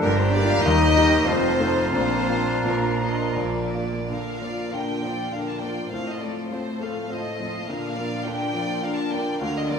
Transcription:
Already playing: clarinet D4
0.00 double bass section G1, cello section G2, bassoon G3, french horn section A#3, oboe G4, violin section A#4
0.05 grand piano G1 G2, flute A#5
0.15 french horn section C4, violin section C5
0.20 violin section C5
0.30 viola section G3 D4, french horn section D4, violin section D5
0.35 grand piano A#3 D4 G4
0.45 french horn section F4, violin section F5
0.59 cello section D#2, double bass section D#2, bassoon D#3, viola section G3 D#4, french horn section D#4, clarinet D#4, violin section D#5
0.64 grand piano D#2 D#3, violin section D#5
0.92 viola section G3 D#4
0.96 grand piano A#3 D#4 G4
1.24 double bass section F1, grand piano F1 F2, cello section F2, bassoon F3, viola section A3 D#4, french horn section C4, oboe F4, violin section C5, flute A5
1.56 viola section A3 D#4, grand piano A3
1.61 grand piano D#4 F4
1.92 double bass section A#1, grand piano A#1 A#2, cello section A#2, viola section A#3 D4, french horn section C4, clarinet D4, violin section C5, flute A#5
2.28 grand piano A#3 D4 F4, viola section A#3 D4
2.65 double bass section A#1, grand piano A#1 A#2, cello section A#2, french horn section A#3, violin section A#4
3.01 viola section A#3 D4, grand piano A#3 D4 F4, violin section D#5
3.35 grand piano A#1 A#2, double bass section A#1, violin section D5
3.40 cello section A#2
3.75 grand piano A#3 D4 F4, viola section A#3 D4
4.09 grand piano A#2, cello section A#2, viola section D3 D4, violin section D4 A#4 F5, french horn section D4 F4
4.42 viola section F3 A#3, grand piano A#3, violin section F4 D5
4.71 viola section D3 D4, grand piano D4 F4, violin section D4 A#4 G5
5.03 grand piano F3, viola section F3 A#3, violin section F4 D5
5.31 viola section D3 D4, grand piano D4 F4, violin section D4 A#4 F5, french horn section D4 F4
5.46 violin section A5
5.58 viola section F3 A#3, violin section G5
5.63 grand piano A#3, violin section F4 D5
5.91 cello section A2, grand piano A2, viola section A3 C4, french horn section C4, violin section A4 C5 F5
6.06 violin section D#5
6.19 viola section F3 A3, grand piano C4, violin section F4 A4 D5
6.49 viola section A3 C4, french horn section C4 F4, grand piano C4 F4, violin section A4 C5
6.80 viola section F3 A3, grand piano A3, violin section F4 A4 F5
7.09 viola section A3 C4, grand piano C4 F4, violin section A4 C5 D#5
7.39 viola section F3 A3, grand piano C4, violin section F4 A4
7.67 cello section A#2, grand piano A#2, viola section D3 D4, french horn section A#3 D4, violin section D4 A#4 F5
7.97 viola section F3 A#3, grand piano A#3, violin section F4 D5
8.24 viola section D3 D4, grand piano D4 F4, violin section D4 A#4 G5
8.54 grand piano F3, viola section F3 A#3, violin section F4 D5
8.82 viola section D3 D4, french horn section A#3 D4, grand piano D4 F4, violin section F5
8.87 violin section D4 A#4
8.97 violin section A5
9.11 viola section F3 A#3, grand piano A#3, violin section F4 G5
9.15 violin section D5
9.40 grand piano D2, cello section D3, viola section A#3 D4, violin section D4 A#4 F5
9.57 violin section D#5
9.67 viola section F3 A#3, grand piano A#3, violin section F4 D5

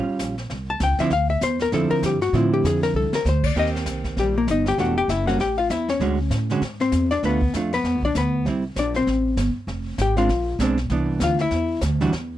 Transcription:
Already playing: hollow-body jazz guitar G3 C#4 F4
0.19 upright bass A#1, snare, hi-hat pedal
0.38 snare
0.50 upright bass C2, brush sweep, snare
0.70 hollow-body jazz guitar A5
0.80 upright bass C#2, hollow-body jazz guitar G5, snare, hi-hat pedal
0.99 hollow-body jazz guitar D3 F3 C4 E4 E5, muted upright bass stroke, snare
1.10 upright bass D2, hollow-body jazz guitar F5, brush sweep, snare
1.30 hollow-body jazz guitar E5
1.41 upright bass E2, hollow-body jazz guitar C5, snare, hi-hat pedal
1.59 hollow-body jazz guitar A#4, snare
1.72 upright bass F2, hollow-body jazz guitar D3 F3 C4 E4 A4, brush sweep, snare
1.91 hollow-body jazz guitar A#4, muted upright bass stroke
2.03 upright bass G2, hollow-body jazz guitar G4, snare, hi-hat pedal
2.21 hollow-body jazz guitar F#4, snare
2.33 upright bass A2, hollow-body jazz guitar D3 F3 C4 E4 F4, brush sweep, snare
2.54 hollow-body jazz guitar G4
2.64 upright bass F2, hollow-body jazz guitar G#4, snare, hi-hat pedal
2.83 hollow-body jazz guitar A#4, snare
2.94 upright bass C2, hollow-body jazz guitar A4
3.13 hollow-body jazz guitar A#4, snare
3.25 upright bass D2, hollow-body jazz guitar C5, snare, hi-hat pedal
3.44 hollow-body jazz guitar D5, kick, crash
3.55 upright bass D#2, hollow-body jazz guitar D#3 A#3 C4 G4 D#5, brush sweep, snare
3.66 snare
3.76 snare
3.86 upright bass C2, snare, hi-hat pedal
4.04 kick, snare
4.16 upright bass A#1, hollow-body jazz guitar G3 G4, brush sweep, snare
4.38 hollow-body jazz guitar A#3 A#4
4.47 upright bass G1, hollow-body jazz guitar D#4 D#5, snare, hi-hat pedal
4.66 hollow-body jazz guitar G4 G5, snare
4.78 upright bass E1, hollow-body jazz guitar E3 A3 D4 F#4 G4 F#5, brush sweep, snare
4.98 hollow-body jazz guitar G4 G5
5.08 upright bass F#1, hollow-body jazz guitar E4 E5, snare, hi-hat pedal
5.27 hollow-body jazz guitar G3 A#3 C#4 F#4 F#5, snare
5.39 upright bass A1, hollow-body jazz guitar G4 G5, brush sweep, snare
5.58 hollow-body jazz guitar F4 F5
5.70 upright bass E2, hollow-body jazz guitar E4 E5, snare, hi-hat pedal
5.88 hollow-body jazz guitar C#4 C#5, snare
6.00 upright bass D2, hollow-body jazz guitar D3 G#3 C#4 F#4, brush sweep, snare
6.30 upright bass A2, snare, hi-hat pedal
6.50 hollow-body jazz guitar D3 G#3 C#4 F#4, snare
6.61 upright bass G#2, brush sweep, snare
6.80 hollow-body jazz guitar C4 C5, snare
6.92 upright bass E2, snare, hi-hat pedal
7.11 hollow-body jazz guitar D4 D5, snare
7.23 upright bass D2, hollow-body jazz guitar A3 B3 D4 F4 B4, brush sweep, snare
7.42 kick
7.54 upright bass F2, hollow-body jazz guitar A3 D4 F4, snare, hi-hat pedal
7.73 hollow-body jazz guitar B3 B4, snare
7.84 upright bass E2, brush sweep, snare
7.95 upright bass D2
8.03 upright bass B1, hollow-body jazz guitar D4 D5, kick
8.15 upright bass D2, hollow-body jazz guitar B3 B4, snare, hi-hat pedal
8.45 upright bass C2, hollow-body jazz guitar G3 C4 E4, brush sweep, snare
8.76 upright bass A#1, hollow-body jazz guitar D5, snare, hi-hat pedal
8.80 hollow-body jazz guitar D4
8.94 hollow-body jazz guitar C4 C5, snare
9.06 upright bass A1, brush sweep, snare
9.37 upright bass G1, snare, hi-hat pedal
9.55 muted upright bass stroke
9.67 upright bass F1, brush sweep, snare
9.98 upright bass G#1, hollow-body jazz guitar G4 G5, snare, hi-hat pedal
10.16 hollow-body jazz guitar G#3 C4 D4 F4 F5, snare
10.29 upright bass A#1, brush sweep, snare
10.59 upright bass B1, hollow-body jazz guitar G#3 C4 D4, snare, hi-hat pedal
10.78 snare
10.90 upright bass C2, hollow-body jazz guitar E3 B3 D4, brush sweep, snare
11.20 upright bass D2, hollow-body jazz guitar F5, snare, hi-hat pedal
11.24 hollow-body jazz guitar F4
11.39 hollow-body jazz guitar E4 E5, snare
11.51 upright bass E2, brush sweep, snare
11.81 upright bass D2, snare, hi-hat pedal
12.01 hollow-body jazz guitar E3 G3 D4 F#4, snare
12.12 upright bass E2, brush sweep, snare

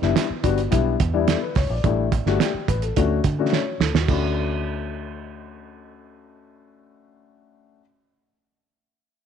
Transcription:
0.02 fingered electric bass F#1, upright piano G3 B3 D4 E4, snare
0.16 snare, closed hi-hat
0.30 muted fingered electric bass stroke
0.43 fingered electric bass G1, upright piano G3 B3 D4 F#4, kick, closed hi-hat
0.58 closed hi-hat
0.71 fingered electric bass B1, upright piano G3 B3 D4 E4, kick, closed hi-hat
1.00 fingered electric bass E2, kick, closed hi-hat
1.14 upright piano G3 B3 D4 E4
1.28 upright piano A4, snare, closed hi-hat
1.42 upright piano B4
1.55 fingered electric bass C#2, upright piano C#5, kick, snare, open hi-hat
1.70 fingered electric bass A#1, upright piano D5
1.84 fingered electric bass A1, upright piano G3 A3 D4 E4, kick, closed hi-hat
2.12 kick, closed hi-hat
2.26 fingered electric bass G1, upright piano G3 A3 D4 F#4, snare
2.40 upright piano G4, snare, closed hi-hat
2.54 muted fingered electric bass stroke
2.68 fingered electric bass A1, upright piano B4, kick, closed hi-hat
2.82 upright piano A4, closed hi-hat
2.96 fingered electric bass D2, upright piano A3 C#4 D4 F#4, kick, closed hi-hat
3.24 fingered electric bass D3, kick, closed hi-hat
3.39 upright piano A3 C#4 D4 F#4
3.53 upright piano C#5, snare
3.80 fingered electric bass D2, upright piano A4, snare
3.94 fingered electric bass D#2, upright piano F#4, snare
4.08 fingered electric bass D2, upright piano A3 C#4 D4 F#4, kick, crash

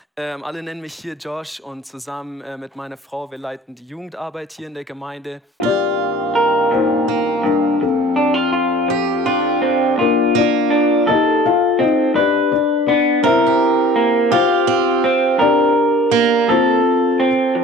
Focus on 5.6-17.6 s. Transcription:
Already playing: harmonium G2 A#3
5.62 clean electric guitar G2, harmonium D#3, steel-string acoustic guitar F4, felt piano D5
5.66 harmonium C4, felt piano G4
6.35 clean electric guitar A#4
6.71 clean electric guitar A#2, felt piano D#4 C5
7.08 steel-string acoustic guitar A#3
7.43 clean electric guitar G2, felt piano D4 A#4
7.81 clean electric guitar F2, harmonium F2 F3 A4, felt piano A4
7.85 felt piano C4
8.16 clean electric guitar D4
8.34 clean electric guitar F4
8.53 clean electric guitar F4
8.88 clean electric guitar F3, steel-string acoustic guitar G4
9.26 steel-string acoustic guitar D4, clean electric guitar F4
9.62 clean electric guitar C4
9.98 clean electric guitar A#2 F4, felt piano F4 A#4
10.02 felt piano A#3 D4
10.35 steel-string acoustic guitar A#3, felt piano D4 F4 D5
10.70 clean electric guitar D4
11.06 clean electric guitar F2 A4, felt piano D#5
11.11 felt piano D#4 G4 A4
11.46 felt piano F4 F5
11.79 clean electric guitar C4, felt piano D#4 D#5
12.14 clean electric guitar G2 B4, felt piano D4 G4 B4 D5
12.52 felt piano D4 D5
12.87 clean electric guitar B3, felt piano D4 D5
13.23 clean electric guitar G2 A#4, steel-string acoustic guitar C4, felt piano E4 A#4 C5 E5
13.46 steel-string acoustic guitar G4
13.96 clean electric guitar A#3
14.31 clean electric guitar F2 G4, steel-string acoustic guitar F4, felt piano F4 C5 F5
14.67 steel-string acoustic guitar C4
15.04 clean electric guitar C4
15.38 clean electric guitar G2 A#4, felt piano D5
15.42 felt piano D4 G4 A#4
16.11 steel-string acoustic guitar A#3, clean electric guitar A#3
16.48 clean electric guitar F2 A4, felt piano C4 F4 A4 C5
17.20 clean electric guitar C4
17.55 clean electric guitar F3

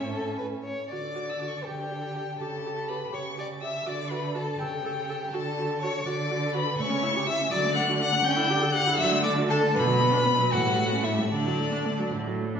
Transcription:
Already playing: cello A2, viola C#4, violin E5
0.11 violin A4
0.38 violin B4
0.64 violin C#5
0.90 cello D3, viola F#4, violin D5 D6
1.15 viola F#4
1.30 violin E6
1.40 viola F#4, violin D6
1.48 violin C#6
1.57 violin D6
1.65 cello D3, violin G4 G5, viola G4
1.90 viola G4
2.15 viola G4
2.39 cello C#3, viola G4, violin A4 A5
2.66 viola G4
2.88 viola G4, violin B4 B5
3.12 cello C#3, viola G4, violin C#5 C#6
3.37 viola G4, violin D5 D6
3.61 viola G4, violin E5 E6
3.86 cello D3, viola F#4, violin D5 D6
4.10 viola F#4, violin B4 B5
4.34 viola F#4, violin A4 A5
4.59 cello C#3, violin G4 G5, viola A4
4.85 viola A4
5.09 viola A4
5.31 cello D3, viola F#4, violin A4 A5
5.58 viola F#4
5.82 viola F#4, violin C#5 C#6
6.06 cello D3, viola F#4, violin D5 D6
6.30 viola F#4
6.54 viola F#4, violin B4 B5
6.79 cello C#3, viola A3, violin C#5 C#6
6.89 viola C#4
7.03 viola E4
7.16 viola G4
7.27 viola E4, violin E5 E6
7.40 viola C#4
7.52 cello D3, viola F#3, violin D5 D6
7.64 viola A3
7.74 viola D4, violin F#5 F#6
7.88 viola F#4
7.98 viola D4, violin F#5 F#6
8.12 viola A3
8.23 cello D3, viola C#4, violin G5 G6
8.37 viola E4
8.50 viola G4
8.62 viola A4
8.72 viola G4, violin F#5 F#6
8.87 viola E4
8.98 cello D3, viola F#3, violin E5 E6
9.11 viola A3
9.24 viola D4, violin D5 D6
9.37 viola F#4
9.49 viola D4, violin A4 A5
9.63 viola A3
9.74 cello B2, viola D3, violin B4 B5
9.87 viola F#3
10.00 viola B3
10.13 viola D4
10.26 viola B3
10.39 viola F#3
10.52 cello A2, viola E3, violin F#4 F#5
10.66 viola G3
10.79 viola A3
10.93 viola C#4
11.04 viola A3, violin E4 E5
11.18 viola G3
11.31 cello D3, viola D3, violin D4 D5
11.46 viola F#3
11.59 viola A3
11.72 viola D4
11.86 viola A3
11.99 viola F#3
12.12 cello A2, viola D3
12.27 viola F#3
12.41 viola A3
12.55 viola D4

